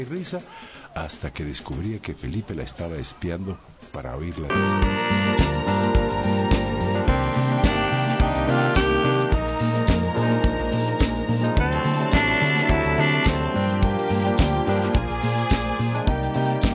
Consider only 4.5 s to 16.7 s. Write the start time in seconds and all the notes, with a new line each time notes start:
Already playing: G4
4.54 G2 A#2 F3 G3 A#3 C4 F4 A#4 A#5, open hi-hat, muted conga, low conga
4.63 D4
4.70 closed hi-hat
4.81 D4, kick, closed hi-hat, muted conga, low conga
4.99 closed hi-hat
5.10 G2, open hi-hat, muted conga, high conga
5.26 A#2 F3 G3 D4, closed hi-hat
5.37 D2, kick, snare, closed hi-hat, tambourine, high conga
5.54 closed hi-hat
5.66 G2 A#2 F3 G3 D4, open hi-hat, muted conga, low conga
5.81 closed hi-hat, high conga
5.95 G1, kick, closed hi-hat
6.10 G1, closed hi-hat
6.23 G2 G5, open hi-hat, high conga
6.39 closed hi-hat
6.51 G1 C5, kick, snare, closed hi-hat, tambourine, muted conga, high conga
6.65 closed hi-hat, high conga
6.78 G2, open hi-hat, muted conga, low conga
6.94 A#2 F3 G3 D4, closed hi-hat
7.06 C2 C3 D#3 A#3 C4 D4 G4 G5, kick, closed hi-hat, muted conga, low conga
7.24 closed hi-hat
7.34 C3, open hi-hat, muted conga, high conga
7.50 C3 D#3 A#3 D4, closed hi-hat
7.63 G1 C3 D#3 A#3 D4, kick, snare, closed hi-hat, tambourine, muted conga, high conga
7.79 closed hi-hat
7.91 C3, open hi-hat, muted conga, low conga
8.05 snare, closed hi-hat, high conga
8.20 C2 C3 D#3 A#3 D4 D#4, kick, closed hi-hat, muted conga
8.35 C2, closed hi-hat
8.47 C3 D#3 A#3 D4 F4, open hi-hat, high conga
8.64 closed hi-hat
8.75 C2 G4, kick, snare, closed hi-hat, tambourine, high conga
8.90 closed hi-hat, high conga
9.03 C3 D#3 A#3 D4, open hi-hat, low conga
9.20 closed hi-hat
9.31 A#1 G#3 A#3 D#4 A#4 A#5, kick, closed hi-hat, low conga
9.48 closed hi-hat
9.59 A#2, open hi-hat, muted conga, high conga
9.73 A#2 F3 G#3 D#4, closed hi-hat
9.87 F2, kick, snare, closed hi-hat, tambourine, high conga
10.03 closed hi-hat
10.14 A#2 F3 G#3 D4, open hi-hat, muted conga, low conga
10.23 D#4
10.29 closed hi-hat, high conga
10.44 A#1, kick, closed hi-hat
10.59 A#1, closed hi-hat
10.72 A#2, open hi-hat, muted conga, high conga
10.88 closed hi-hat
10.99 A#1, kick, snare, closed hi-hat, tambourine, muted conga, high conga
11.14 closed hi-hat, high conga
11.28 A#2, open hi-hat, low conga
11.42 A#2 F3 G#3 D#4, closed hi-hat
11.55 D2 C3 D3 F#3 A3 C4 D4 E4 F#4 A4 A5, kick, closed hi-hat, muted conga, low conga
11.60 C4
11.73 closed hi-hat
11.84 D3, open hi-hat, muted conga, high conga
11.99 C3 F#3 A3 D4, closed hi-hat
12.11 A1 C3 F#3 A3 D4, kick, snare, closed hi-hat, tambourine, muted conga, high conga
12.29 closed hi-hat
12.41 D3, open hi-hat, low conga
12.55 snare, closed hi-hat, high conga
12.68 D2 C3 F#3 A3 D4 E4, kick, closed hi-hat, muted conga
12.84 D2, closed hi-hat
12.97 C3 D3 F#3 A3 D4, open hi-hat, high conga
13.13 closed hi-hat
13.24 D2 C4, kick, snare, closed hi-hat, tambourine, muted conga, high conga
13.40 closed hi-hat, high conga
13.54 G2 A#2 F3 G3 A#3 D4 F4 G4 G5, open hi-hat, low conga
13.70 closed hi-hat
13.82 A#3, kick, closed hi-hat, muted conga, low conga
13.99 closed hi-hat
14.09 G2, open hi-hat, muted conga, high conga
14.25 A#2 F3 G3 D4, closed hi-hat
14.38 D2, kick, snare, closed hi-hat, tambourine, muted conga, high conga
14.54 closed hi-hat
14.66 G2 A#2 F3 G3 D4, open hi-hat, muted conga, low conga
14.81 snare, closed hi-hat, high conga
14.94 A#1 G#4 C5 D5 G#5, kick, closed hi-hat, muted conga
15.10 A#1, closed hi-hat
15.23 A#2, open hi-hat, muted conga, high conga
15.38 closed hi-hat
15.50 A#1, kick, snare, closed hi-hat, tambourine, muted conga, high conga
15.66 closed hi-hat, high conga
15.79 A#2, open hi-hat, muted conga, low conga
15.93 A#2 F3 G#3 D4, closed hi-hat
16.06 C2 C3 D#3 G3 A#3 D#4 G4 D5 G5, kick, closed hi-hat, muted conga, low conga
16.23 closed hi-hat
16.34 C3 G3 A#3 D#4, open hi-hat, high conga
16.50 closed hi-hat
16.62 G1, kick, snare, closed hi-hat, tambourine, muted conga, high conga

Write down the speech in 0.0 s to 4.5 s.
risa, hasta que descubría que Felipe la estaba espiando para oírla